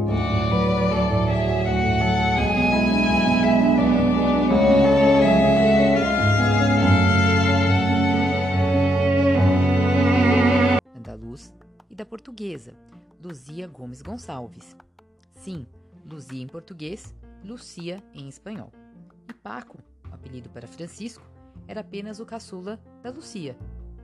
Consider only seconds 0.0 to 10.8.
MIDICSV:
0, 0, Header, 1, 5, 480
1, 0, Start_track
1, 0, Key_signature, 3, "minor"
1, 0, Tempo, 806452
1, 68, Time_signature, 3, 2, 24, 8
1, 546, Tempo, 741656
1, 1026, Tempo, 707547
1, 3426, Tempo, 756620
1, 3906, Tempo, 854701
1, 5826, Tempo, 752823
1, 6729, End_track
2, 0, Start_track
2, 0, Title_t, "Violin"
2, 0, Program_c, 0, 40
2, 64, Note_on_c, 0, 74, 60
2, 761, Note_off_c, 0, 74, 0
2, 790, Note_on_c, 0, 76, 49
2, 1022, Note_on_c, 0, 78, 59
2, 1032, Note_off_c, 0, 76, 0
2, 1516, Note_on_c, 0, 80, 69
2, 1526, Note_off_c, 0, 78, 0
2, 2227, Note_on_c, 0, 76, 60
2, 2237, Note_off_c, 0, 80, 0
2, 2463, Note_on_c, 0, 74, 56
2, 2473, Note_off_c, 0, 76, 0
2, 2945, Note_off_c, 0, 74, 0
2, 2952, Note_on_c, 0, 73, 78
2, 3434, Note_on_c, 0, 76, 70
2, 3444, Note_off_c, 0, 73, 0
2, 3911, Note_on_c, 0, 77, 63
2, 3919, Note_off_c, 0, 76, 0
2, 4377, Note_off_c, 0, 77, 0
2, 4381, Note_on_c, 0, 77, 66
2, 4881, Note_on_c, 0, 78, 50
2, 4890, Note_off_c, 0, 77, 0
2, 5598, Note_off_c, 0, 78, 0
2, 5821, Note_on_c, 0, 78, 52
2, 6729, Note_off_c, 0, 78, 0
2, 6729, End_track
3, 0, Start_track
3, 0, Title_t, "Violin"
3, 0, Program_c, 1, 40
3, 62, Note_on_c, 1, 66, 43
3, 306, Note_on_c, 1, 71, 43
3, 315, Note_off_c, 1, 66, 0
3, 543, Note_on_c, 1, 69, 36
3, 552, Note_off_c, 1, 71, 0
3, 794, Note_on_c, 1, 68, 44
3, 803, Note_off_c, 1, 69, 0
3, 1018, Note_off_c, 1, 68, 0
3, 1022, Note_on_c, 1, 66, 40
3, 1261, Note_on_c, 1, 69, 44
3, 1271, Note_off_c, 1, 66, 0
3, 1495, Note_on_c, 1, 68, 45
3, 1505, Note_off_c, 1, 69, 0
3, 1744, Note_on_c, 1, 64, 46
3, 1754, Note_off_c, 1, 68, 0
3, 2462, Note_on_c, 1, 62, 38
3, 2472, Note_off_c, 1, 64, 0
3, 2945, Note_off_c, 1, 62, 0
3, 2949, Note_on_c, 1, 66, 50
3, 3186, Note_on_c, 1, 69, 59
3, 3196, Note_off_c, 1, 66, 0
3, 3415, Note_on_c, 1, 68, 52
3, 3426, Note_off_c, 1, 69, 0
3, 3655, Note_on_c, 1, 66, 54
3, 3664, Note_off_c, 1, 68, 0
3, 3907, Note_on_c, 1, 65, 51
3, 3915, Note_off_c, 1, 66, 0
3, 4131, Note_off_c, 1, 65, 0
3, 4135, Note_on_c, 1, 68, 50
3, 4376, Note_off_c, 1, 68, 0
3, 4382, Note_on_c, 1, 69, 50
3, 5573, Note_off_c, 1, 69, 0
3, 5813, Note_on_c, 1, 69, 43
3, 6729, Note_off_c, 1, 69, 0
3, 6729, End_track
4, 0, Start_track
4, 0, Title_t, "Cello"
4, 0, Program_c, 2, 42
4, 69, Note_on_c, 2, 54, 40
4, 1032, Note_on_c, 2, 57, 41
4, 1042, Note_off_c, 2, 54, 0
4, 1505, Note_off_c, 2, 57, 0
4, 1509, Note_on_c, 2, 56, 42
4, 2446, Note_off_c, 2, 56, 0
4, 2457, Note_on_c, 2, 59, 52
4, 2698, Note_off_c, 2, 59, 0
4, 2702, Note_on_c, 2, 59, 47
4, 2942, Note_on_c, 2, 57, 55
4, 2952, Note_off_c, 2, 59, 0
4, 3185, Note_on_c, 2, 56, 60
4, 3195, Note_off_c, 2, 57, 0
4, 3427, Note_on_c, 2, 54, 51
4, 3436, Note_off_c, 2, 56, 0
4, 3641, Note_off_c, 2, 54, 0
4, 3645, Note_on_c, 2, 56, 50
4, 4362, Note_off_c, 2, 56, 0
4, 4381, Note_on_c, 2, 57, 35
4, 4819, Note_off_c, 2, 57, 0
4, 4871, Note_on_c, 2, 57, 42
4, 5117, Note_on_c, 2, 59, 45
4, 5125, Note_off_c, 2, 57, 0
4, 5343, Note_off_c, 2, 59, 0
4, 5346, Note_on_c, 2, 61, 58
4, 5810, Note_on_c, 2, 59, 71
4, 5818, Note_off_c, 2, 61, 0
4, 6729, Note_off_c, 2, 59, 0
4, 6729, End_track
5, 0, Start_track
5, 0, Title_t, "Grand piano"
5, 0, Program_c, 3, 0
5, 0, Control_c, 3, 64, 127
5, 0, Note_on_c, 3, 37, 26
5, 0, Note_on_c, 3, 44, 27
5, 0, Note_on_c, 3, 56, 30
5, 0, Note_on_c, 3, 65, 33
5, 55, Note_on_c, 3, 38, 42
5, 68, Note_off_c, 3, 65, 0
5, 81, Control_c, 3, 64, 0
5, 82, Note_off_c, 3, 44, 0
5, 82, Note_off_c, 3, 56, 0
5, 87, Note_off_c, 3, 37, 0
5, 178, Note_on_c, 3, 45, 25
5, 206, Control_c, 3, 64, 127
5, 299, Note_on_c, 3, 54, 28
5, 377, Note_off_c, 3, 45, 0
5, 418, Note_on_c, 3, 66, 25
5, 494, Note_off_c, 3, 54, 0
5, 532, Note_off_c, 3, 38, 0
5, 541, Note_on_c, 3, 38, 34
5, 613, Note_off_c, 3, 66, 0
5, 664, Note_on_c, 3, 45, 30
5, 784, Note_on_c, 3, 54, 32
5, 859, Note_off_c, 3, 45, 0
5, 906, Note_on_c, 3, 66, 30
5, 976, Note_off_c, 3, 54, 0
5, 1014, Note_off_c, 3, 38, 0
5, 1024, Note_on_c, 3, 38, 34
5, 1098, Note_off_c, 3, 66, 0
5, 1144, Note_on_c, 3, 45, 27
5, 1258, Note_on_c, 3, 54, 36
5, 1340, Note_off_c, 3, 45, 0
5, 1384, Note_on_c, 3, 66, 35
5, 1456, Note_off_c, 3, 54, 0
5, 1493, Note_off_c, 3, 38, 0
5, 1506, Note_off_c, 3, 66, 0
5, 1511, Note_on_c, 3, 35, 48
5, 1521, Control_c, 3, 64, 0
5, 1635, Note_on_c, 3, 47, 31
5, 1638, Control_c, 3, 64, 127
5, 1754, Note_on_c, 3, 56, 28
5, 1820, Note_off_c, 3, 47, 0
5, 1873, Note_on_c, 3, 62, 31
5, 1939, Note_off_c, 3, 56, 0
5, 1991, Note_off_c, 3, 35, 0
5, 2001, Note_on_c, 3, 35, 42
5, 2059, Note_off_c, 3, 62, 0
5, 2113, Note_on_c, 3, 47, 35
5, 2228, Note_on_c, 3, 56, 40
5, 2300, Note_off_c, 3, 47, 0
5, 2345, Note_on_c, 3, 62, 38
5, 2418, Note_off_c, 3, 56, 0
5, 2463, Note_off_c, 3, 35, 0
5, 2473, Note_on_c, 3, 35, 36
5, 2538, Note_off_c, 3, 62, 0
5, 2600, Note_on_c, 3, 47, 34
5, 2719, Note_on_c, 3, 56, 40
5, 2786, Note_off_c, 3, 47, 0
5, 2841, Note_on_c, 3, 62, 41
5, 2905, Note_off_c, 3, 56, 0
5, 2936, Note_off_c, 3, 35, 0
5, 2953, Note_off_c, 3, 62, 0
5, 2956, Note_on_c, 3, 37, 53
5, 2959, Control_c, 3, 64, 0
5, 3064, Control_c, 3, 64, 127
5, 3085, Note_on_c, 3, 49, 35
5, 3197, Note_on_c, 3, 57, 39
5, 3265, Note_off_c, 3, 49, 0
5, 3319, Note_on_c, 3, 61, 38
5, 3383, Note_off_c, 3, 57, 0
5, 3437, Note_off_c, 3, 37, 0
5, 3447, Note_on_c, 3, 37, 41
5, 3501, Note_off_c, 3, 61, 0
5, 3561, Note_on_c, 3, 49, 38
5, 3679, Note_on_c, 3, 57, 43
5, 3741, Note_off_c, 3, 49, 0
5, 3801, Note_on_c, 3, 61, 41
5, 3865, Note_off_c, 3, 57, 0
5, 3902, Note_off_c, 3, 37, 0
5, 3914, Note_off_c, 3, 61, 0
5, 3916, Note_on_c, 3, 37, 41
5, 3917, Control_c, 3, 64, 0
5, 4018, Control_c, 3, 64, 127
5, 4035, Note_on_c, 3, 44, 29
5, 4148, Note_on_c, 3, 59, 35
5, 4217, Note_off_c, 3, 44, 0
5, 4269, Note_on_c, 3, 61, 33
5, 4338, Note_off_c, 3, 59, 0
5, 4374, Note_off_c, 3, 37, 0
5, 4388, Note_off_c, 3, 61, 0
5, 4394, Control_c, 3, 64, 0
5, 4394, Note_on_c, 3, 42, 49
5, 4504, Control_c, 3, 64, 127
5, 4521, Note_on_c, 3, 49, 26
5, 4637, Note_on_c, 3, 57, 30
5, 4713, Note_off_c, 3, 49, 0
5, 4762, Note_on_c, 3, 61, 26
5, 4831, Note_off_c, 3, 57, 0
5, 4862, Note_off_c, 3, 42, 0
5, 4871, Note_on_c, 3, 42, 35
5, 4953, Note_off_c, 3, 61, 0
5, 4994, Note_on_c, 3, 49, 27
5, 5115, Note_on_c, 3, 57, 33
5, 5187, Note_off_c, 3, 49, 0
5, 5233, Note_on_c, 3, 61, 28
5, 5306, Note_off_c, 3, 57, 0
5, 5341, Note_off_c, 3, 42, 0
5, 5350, Note_on_c, 3, 42, 28
5, 5425, Note_off_c, 3, 61, 0
5, 5468, Note_on_c, 3, 49, 25
5, 5595, Note_on_c, 3, 57, 29
5, 5665, Note_off_c, 3, 49, 0
5, 5709, Note_on_c, 3, 61, 31
5, 5781, Note_off_c, 3, 57, 0
5, 5807, Note_off_c, 3, 42, 0
5, 5821, Note_off_c, 3, 61, 0
5, 5827, Note_on_c, 3, 42, 55
5, 5835, Control_c, 3, 64, 0
5, 5948, Note_on_c, 3, 49, 34
5, 5953, Control_c, 3, 64, 127
5, 6067, Note_on_c, 3, 57, 37
5, 6140, Note_off_c, 3, 49, 0
5, 6192, Note_on_c, 3, 61, 37
5, 6261, Note_off_c, 3, 57, 0
5, 6308, Note_on_c, 3, 66, 40
5, 6384, Note_off_c, 3, 61, 0
5, 6428, Note_on_c, 3, 69, 42
5, 6501, Note_off_c, 3, 66, 0
5, 6550, Note_on_c, 3, 73, 45
5, 6619, Note_off_c, 3, 69, 0
5, 6678, Note_on_c, 3, 78, 41
5, 6729, Note_off_c, 3, 42, 0
5, 6729, Note_off_c, 3, 73, 0
5, 6729, Note_off_c, 3, 78, 0
5, 6729, End_track
0, 0, End_of_file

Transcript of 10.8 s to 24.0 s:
andaluz, e da portuguesa, Luzia Gomes Gonçalves. Sim, Luzia em português, Lucia em espanhol. E Paco, o apelido para Francisco, era apenas o caçula da Lucia.